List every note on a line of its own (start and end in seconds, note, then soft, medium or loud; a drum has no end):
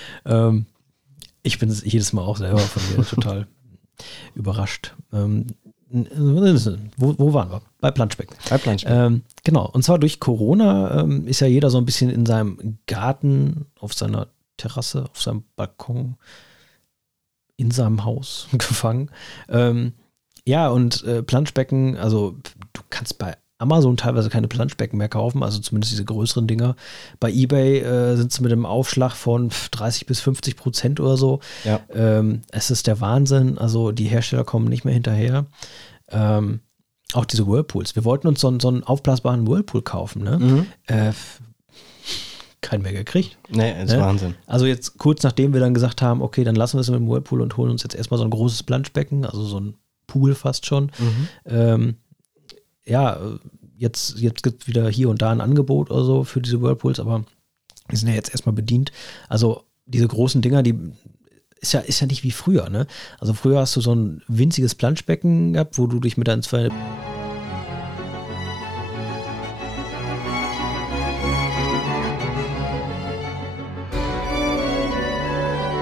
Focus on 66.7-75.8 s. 66.70 66.99 A1 medium
66.70 66.91 F#2 medium
66.70 66.99 A2 medium
66.70 66.93 A3 soft
66.70 66.98 A3 medium
66.70 68.80 C#4 soft
66.70 66.98 F#4 medium
66.70 66.94 C#5 soft
66.70 66.99 A5 medium
66.70 68.95 C#6 soft
66.81 67.90 C#3 soft
66.85 67.92 B3 soft
66.90 67.94 F4 soft
66.95 67.47 G#1 medium
66.95 67.47 G#2 medium
66.95 67.91 C#5 soft
66.95 67.47 G#5 medium
66.99 67.48 G#3 medium
66.99 67.96 G#4 medium
67.47 67.64 F#1 medium
67.47 67.64 F#2 medium
67.47 67.64 F#3 medium
67.47 67.64 F#5 medium
67.64 67.96 F1 medium
67.64 67.97 F2 medium
67.64 67.96 F3 medium
67.64 67.97 F5 medium
67.79 68.86 F#2 medium
67.84 69.86 A3 soft
67.88 68.84 F#4 soft
67.93 68.03 A3 medium
67.93 69.90 A4 medium
67.93 68.88 C#5 soft
67.93 68.29 F#5 medium
67.97 68.26 F#1 medium
67.97 68.26 F#2 medium
67.97 68.03 F#4 medium
68.12 68.19 A3 soft
68.12 68.19 F#4 soft
68.28 68.58 F#1 medium
68.28 68.58 F#2 medium
68.28 68.35 A3 medium
68.28 68.35 F#4 medium
68.28 68.61 B5 medium
68.44 68.51 A3 soft
68.44 68.51 F#4 medium
68.60 68.90 F#1 medium
68.60 68.90 F#2 medium
68.60 68.67 A3 medium
68.60 68.68 F#4 medium
68.60 68.94 A5 medium
68.76 69.84 A2 medium
68.76 68.83 A3 soft
68.76 68.83 F#4 soft
68.81 69.86 C#4 medium
68.85 69.82 F#4 soft
68.90 69.22 A2 medium
68.90 69.00 C#4 medium
68.90 69.00 F#4 medium
68.90 69.90 C#5 soft
68.94 69.23 A1 medium
68.94 69.42 G#5 medium
69.09 69.16 C#4 soft
69.09 69.15 F#4 soft
69.25 69.55 A1 medium
69.25 69.55 A2 medium
69.25 69.32 C#4 medium
69.25 69.32 F#4 medium
69.42 69.49 C#4 medium
69.42 69.49 F#4 medium
69.42 69.49 F#5 loud
69.58 69.88 A1 medium
69.58 69.87 A2 medium
69.58 69.66 C#4 medium
69.58 69.66 F#4 medium
69.58 69.91 E5 medium
69.74 70.81 B2 medium
69.74 69.82 C#4 medium
69.74 69.82 F#4 medium
69.79 70.83 D4 medium
69.83 70.85 F#4 medium
69.87 70.20 B2 medium
69.87 70.83 B4 medium
69.92 70.20 B1 medium
69.92 69.98 D4 medium
69.92 69.98 F#4 medium
69.92 70.88 G#4 medium
69.92 70.24 G#5 loud
70.08 70.15 D4 medium
70.08 70.15 F#4 medium
70.22 70.52 B1 medium
70.22 70.52 B2 medium
70.22 70.31 D4 medium
70.22 70.31 F#4 medium
70.22 70.55 C#6 loud
70.40 70.47 D4 medium
70.40 70.47 F#4 medium
70.55 70.84 B1 medium
70.55 70.84 B2 medium
70.55 70.64 D4 medium
70.55 70.63 F#4 medium
70.55 70.87 B5 loud
70.70 71.78 C#3 medium
70.70 70.80 D4 medium
70.70 70.80 F#4 medium
70.75 71.81 C#4 medium
70.79 71.83 F4 medium
70.84 71.16 C#2 medium
70.84 71.16 C#3 medium
70.84 71.85 B4 medium
70.84 71.20 G#5 loud
70.89 70.96 B3 medium
70.89 71.20 F4 medium
70.89 70.96 F4 medium
71.05 71.11 B3 medium
71.05 71.12 F4 medium
71.19 71.48 C#2 medium
71.19 71.49 C#3 medium
71.19 71.28 B3 medium
71.19 71.28 F4 medium
71.19 71.86 G#4 medium
71.19 71.52 C#6 loud
71.37 71.44 B3 medium
71.37 71.44 F4 medium
71.51 71.82 C#2 medium
71.51 71.82 C#3 loud
71.51 71.61 B3 medium
71.51 71.61 F4 medium
71.51 71.84 B5 loud
71.68 72.11 D3 medium
71.68 71.77 B3 medium
71.68 71.77 F4 medium
71.72 72.14 A3 medium
71.77 72.16 F#4 medium
71.82 72.15 D2 loud
71.82 72.15 D3 loud
71.82 72.18 A4 medium
71.86 71.93 A3 medium
71.86 72.18 F#4 medium
71.86 71.93 F#4 medium
71.86 72.02 A5 loud
72.01 72.45 B2 medium
72.01 72.10 A3 medium
72.01 72.10 F#4 medium
72.01 72.09 G#5 loud
72.06 72.38 B3 medium
72.10 72.50 D4 medium
72.15 72.49 B2 medium
72.15 72.47 G#4 medium
72.15 72.86 G#4 medium
72.19 72.49 B1 medium
72.19 72.26 D4 medium
72.19 72.27 G#4 medium
72.19 72.26 F#5 loud
72.35 72.80 C#3 medium
72.35 72.43 D4 medium
72.35 72.43 G#4 medium
72.35 72.52 E5 medium
72.39 72.82 B3 medium
72.43 72.77 C#4 medium
72.48 72.83 C#2 medium
72.48 72.87 G#4 soft
72.52 72.84 C#3 medium
72.52 72.60 C#4 medium
72.52 72.60 B4 medium
72.52 72.85 F5 medium
72.70 73.85 F#2 medium
72.70 72.78 C#4 medium
72.70 72.78 B4 medium
72.74 73.87 A3 soft
72.79 73.90 C#4 medium
72.83 73.92 A4 soft
72.83 73.75 A4 medium
72.83 73.22 F5 medium
72.88 73.19 F#1 medium
72.88 73.19 F#2 medium
72.88 72.96 C#4 medium
72.88 72.96 A4 medium
73.07 73.14 C#4 medium
73.07 73.14 A4 medium
73.23 73.54 F#1 medium
73.23 73.54 F#2 medium
73.23 73.31 C#4 medium
73.23 73.31 A4 medium
73.23 73.58 F#5 medium
73.41 73.48 C#4 medium
73.41 73.48 A4 medium
73.58 73.89 F#1 medium
73.58 73.89 F#2 medium
73.58 73.65 C#4 medium
73.58 73.65 A4 medium
73.76 73.83 C#4 soft
73.76 73.83 A4 soft
73.90 74.88 B1 medium
73.90 74.93 B1 medium
73.90 74.87 B2 medium
73.90 74.93 B2 medium
73.90 74.07 D3 medium
73.90 74.23 F#3 medium
73.90 75.81 B3 medium
73.90 74.08 D4 medium
73.90 73.98 F#4 medium
73.90 75.81 F#4 medium
73.90 74.22 B4 medium
73.90 74.08 D5 medium
73.90 74.23 B5 medium
73.90 concert bass drum medium
73.90 crash medium
74.01 74.66 B3 soft
74.08 74.17 F#3 medium
74.08 74.16 F#4 medium
74.08 74.14 A4 medium
74.08 74.24 B4 medium
74.08 74.25 F#5 medium
74.17 74.57 F#4 medium
74.23 74.91 F#3 medium
74.23 74.58 D4 medium
74.23 74.89 B4 medium
74.23 74.48 B4 medium
74.23 74.57 D5 medium
74.23 74.57 F#5 medium
74.23 74.90 B5 medium
74.23 74.58 D6 loud
74.33 75.31 B5 medium
74.42 75.40 F#5 medium
74.50 75.08 B4 medium
74.58 74.91 C#4 medium
74.58 75.15 F#4 medium
74.58 74.91 C#5 medium
74.58 74.91 E5 medium
74.58 74.91 C#6 medium
74.67 74.83 B3 soft
74.75 75.71 F#3 medium
74.84 75.00 B3 medium
74.90 75.81 D2 medium
74.90 75.81 D3 medium
74.90 75.81 F#3 medium
74.90 75.25 B3 medium
74.90 75.23 B4 medium
74.90 75.81 B4 medium
74.90 75.23 D5 medium
74.90 75.81 B5 medium
74.90 75.24 B5 loud
75.01 75.64 B3 medium
75.16 75.56 F#4 medium
75.24 75.56 A3 medium
75.24 75.57 A4 medium
75.24 75.47 B4 medium
75.24 75.57 C#5 medium
75.24 75.57 A5 medium
75.32 75.81 B5 medium
75.41 75.81 F#5 medium
75.49 75.81 B4 medium
75.55 75.81 F#4 medium
75.55 75.64 G4 medium
75.55 75.71 B4 medium
75.55 75.72 G5 loud
75.59 75.74 G3 medium
75.65 75.80 B3 soft
75.72 75.81 F#3 medium
75.72 75.81 F#4 medium
75.72 75.81 A4 medium
75.72 75.81 F#5 medium